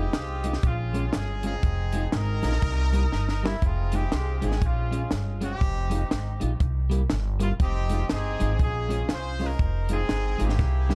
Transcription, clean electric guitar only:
0.44 G#3 D#4 F4
0.94 G#3 C#4 F4
1.44 G#3 C#4 F4
1.93 G#3 D#4 F4
2.42 G#3 D#4 F4
2.93 G3 A#3 E4
3.43 G3 A#3 E4
3.93 G#3 D#4 F4
4.42 G#3 D#4 F4
4.91 G#3 C#4 F4
5.41 G#3 C#4 F4
5.90 G#3 D#4 F4
6.40 G#3 D#4 F4
6.90 G3 A#3 E4
7.40 G3 A#3 E4
7.90 G#3 D#4 F4
8.40 G#3 D#4 F4
8.89 G#3 C#4 F4
9.39 G#3 C#4 F4
9.90 G#3 D#4 F4
10.38 G#3 D#4 F4
10.89 G3 A#3 E4

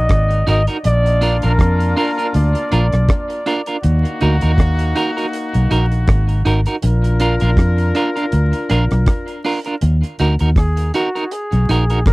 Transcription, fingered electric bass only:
0.10 G#1
0.48 G#1
0.85 A#1
1.44 A#1
1.59 F2
2.35 D2
2.73 A#1
2.93 B1
3.84 D#2
4.22 D2
4.43 D#2
5.55 B1
5.71 A#1
6.08 G#1
6.46 G#1
6.84 A#1
7.42 A#1
7.57 F2
8.33 D2
8.71 A#1
8.91 B1
9.83 D#2
10.20 D2
10.41 D#2
11.53 B1
11.69 A#1
12.06 G#1

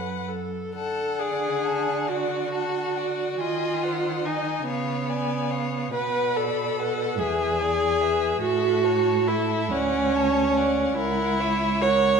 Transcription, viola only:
Already playing: B4
0.28 A4
0.75 A4
1.20 G#4
2.08 F#4
3.40 F4
4.25 D#4
4.67 B3
5.94 B4
6.36 A4
7.19 G#4
8.42 F#4
9.28 E4
9.71 C#4
10.97 E4
11.82 C#5

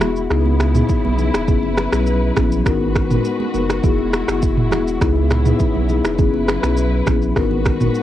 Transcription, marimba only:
0.01 B3 E4 F#4 G#4
0.31 B3 D#4 E4 G#4
0.75 B3 D#4 E4 G#4
1.18 B3 D#4 E4 G#4
1.48 B3 C#4 E4 G#4
1.92 B3 C#4 E4 G#4
2.36 B3 C#4 E4 G#4
2.65 B3 D#4 F#4 A#4
3.10 B3 D#4 F#4 A#4
3.54 B3 D#4 F#4 A#4
3.83 B3 E4 F#4 G#4
4.28 B3 E4 F#4 G#4
4.72 B3 E4 F#4 G#4
5.01 B3 D#4 E4 G#4
5.45 B3 D#4 E4 G#4
5.89 B3 D#4 E4 G#4
6.18 B3 C#4 E4 G#4
6.63 B3 C#4 E4 G#4
7.07 B3 C#4 E4 G#4
7.36 B3 D#4 F#4 A#4
7.81 B3 D#4 F#4 A#4

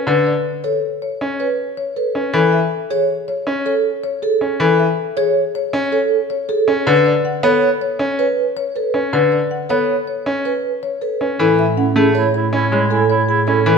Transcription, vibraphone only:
0.64 C#5
1.40 B4
1.97 B4
2.91 C#5
3.66 A4
4.23 A4
5.17 C#5
5.92 A4
6.49 A4
7.43 C#5
8.19 B4
8.76 B4
9.70 C#5
10.45 B4
11.02 B4
11.77 C#4
12.15 C#5
12.90 A4
13.47 A4

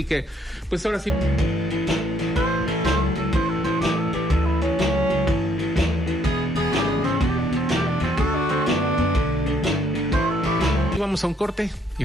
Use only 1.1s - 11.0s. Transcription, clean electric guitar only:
1.22 A2 F#3
1.39 A2 E3
1.71 A2 E3
1.88 A2 E3
2.19 A2 E3
2.36 A2 E3
2.67 A2 E3
2.84 A2 F#3
3.17 A2 F#3
3.34 A2 E3
3.65 A2 E3
3.83 A2 E3
4.14 A2 E3
4.32 A2 E3
4.62 A2 E3
4.79 A2 F#3
5.09 A2 F#3
5.27 A2 E3
5.58 A2 E3
5.76 A2 E3
6.06 A2 E3
6.23 E2 B2
6.55 E2 B2
6.72 E2 C#3
7.02 E2 C#3
7.20 E2 B2
7.52 E2 B2
7.69 E2 B2
8.01 E2 B2
8.17 D3 A3
8.50 D3 A3
8.67 D3 B3
8.98 D3 B3
9.15 D3 A3
9.46 D3 A3
9.63 D3 A3
9.94 D3 A3
10.11 A2 E3
10.42 A2 E3
10.59 A2 F#3
10.92 A2 F#3

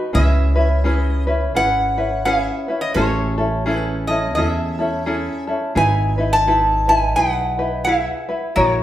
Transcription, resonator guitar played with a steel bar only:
0.15 E5
0.87 D#5
1.56 F#5
2.25 F5
2.42 E5
2.81 D#5
2.94 C#5
3.75 B4
4.07 D#5
4.35 D#5
4.46 E5
5.77 G#5
6.33 A5
6.89 G#5
7.16 F#5
7.85 E5
8.56 C#5

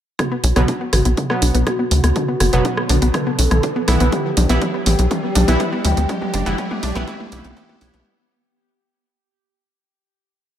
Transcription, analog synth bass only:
0.44 B1
0.56 B1
0.93 A1
1.05 B1
1.42 B1
1.55 B1
1.91 D2
2.04 D2
2.40 F#1
2.53 F#1
2.89 B1
3.02 B1
3.39 B1
3.51 B1
3.88 B1
4.00 B1
4.37 B1
4.50 B1
4.86 A1
4.99 B1
5.36 B1
5.48 B1
5.85 D2
5.97 D2
6.34 F#1
6.46 F#1
6.83 B1
6.96 B1
7.32 B1
7.45 B1
7.81 B1
7.94 B1

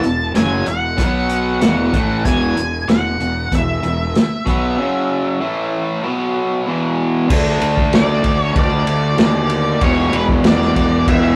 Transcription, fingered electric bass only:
0.04 E1
0.36 F#1
0.67 E1
0.98 B1
1.61 E1
1.93 A1
2.25 E1
2.57 E1
2.88 E1
3.21 E1
3.52 E1
3.84 E1
4.46 B1
7.30 D2
7.61 D2
7.93 D2
8.24 D2
8.56 D2
8.88 D2
9.19 D#2
9.81 E1
10.13 E1
10.44 E1
10.76 E1
11.07 E1

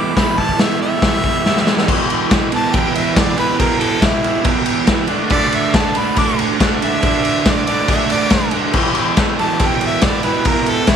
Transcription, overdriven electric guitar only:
Already playing: E3 B3 E4
0.00 G3
0.14 E3 G3 B3
0.19 E4
0.39 G3 B3 E4
0.59 E3 G3 B3 E4
0.80 E3 G3 B3 E4
1.02 E3 G3 B3 E4
1.23 G3 B3 E4
1.28 E3
1.45 E3 G3 B3 E4
1.66 B3 E4
1.70 G3
1.87 E2 B2 E3
2.30 E2 B2 E3
2.52 E2 B2 E3
2.74 E2 B2 E3
3.16 E2 B2 E3
3.36 E2 B2 E3
3.59 E2 B2 E3
4.01 E2 B2 E3
4.23 E2 B2 E3
4.44 E2 B2 E3
4.87 E2 B2 E3
5.08 D3 A3 D4
5.31 D3 A3 D4
5.74 D3 A3 D4
5.97 D3 A3 D4
6.17 D3 A3 D4
6.59 D3 A3 D4
6.83 D3 A3 D4
7.03 D3 A3 D4
7.46 D3 A3 D4
7.67 D3 A3 D4
7.89 D3 A3 D4
8.31 D3 A3 D4
8.53 D3 A3 D4
8.76 E2 B2 E3
9.18 E2 B2 E3
9.39 E2 B2 E3
9.60 E2 B2 E3
10.03 E2 B2 E3
10.24 E2 B2 E3
10.45 E2 B2 E3
10.88 E2 B2 E3

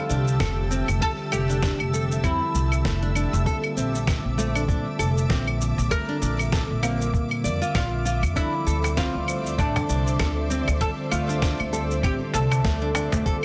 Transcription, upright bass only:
0.10 C2
0.40 F1
0.88 F1
1.32 F1
1.80 F1
2.24 F2
2.54 C2
2.85 F1
3.33 F1
3.77 A#1
4.25 A#1
4.68 A#2
4.99 F1
5.30 A#1
5.78 A#1
6.22 A#1
6.70 A#1
7.14 A#2
7.44 F2
7.75 A#1
8.23 F2
8.67 D2
9.15 D2
9.58 A1
9.89 C2
10.19 D2
10.68 D2
11.12 D2
11.60 D2
12.03 A1
12.34 C2
12.65 D2
13.13 D2

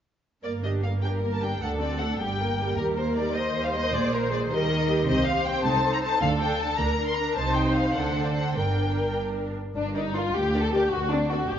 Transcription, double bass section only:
0.44 G1
1.61 D2
2.20 G1
2.78 D#2
3.93 A#1
4.51 D#2
5.08 C2
5.65 C2
6.22 D2
6.78 D2
7.36 C2
7.96 D2
8.56 G1
9.75 G1
10.34 D2
10.92 D2
11.50 G1

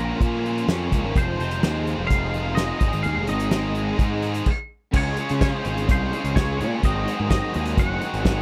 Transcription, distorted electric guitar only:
Already playing: F3 A#3 C#4 F4
0.20 A#2 F3 A#3 C#4 F4
0.45 A#3 C#4 F4
0.70 F3 A#3 C#4 F4
0.92 A#3 C#4 F4
1.15 F3 G#3 C4 F4
1.63 F3 G#3 C4 F4
2.12 F3 G#3 C4 F4
2.36 G#3 C4 F4
2.59 F3 G#3 C4 F4
2.83 G#2 D#3 G#3 C4 D#4
3.07 G#2 D#3 G#3 C4 D#4
3.53 D#3 G#3 C4 D#4
3.99 G#2 D#3 G#3 C4 D#4
4.24 G#3 C4 D#4
4.94 C#3 G#3 C#4 F4
5.18 C#3 G#3 C#4 F4
5.41 C#3 G#3 C#4 F4
5.64 C#3 G#3 C#4 F4
5.89 C#3 G#3 C#4 F4
6.13 C#3 G#3 C#4 F4
6.37 C#3 G#3 C#4 F4
6.60 C#3 G#3 C#4 F4
6.84 G#2 D#3 G#3 C4 D#4
7.07 G#2 D#3 G#3 C4 D#4
7.31 G#2 D#3 G#3 C4 D#4
7.55 G#2 D#3 G#3 C4 D#4
7.77 G#2 D#3 G#3 C4 D#4
8.01 G#2 D#3 G#3 C4 D#4
8.24 G#2 D#3 G#3 C4 D#4

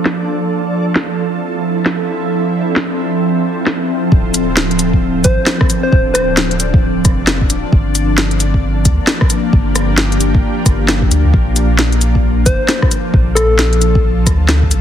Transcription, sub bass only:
4.12 D1
5.25 A1
5.92 D1
7.05 F1
7.50 D1
7.72 G1
8.85 D2
9.53 G1
10.66 G1
11.10 D2
11.24 D2
11.34 A#1
12.47 F1
13.14 A#1
14.27 D2
14.72 A#1

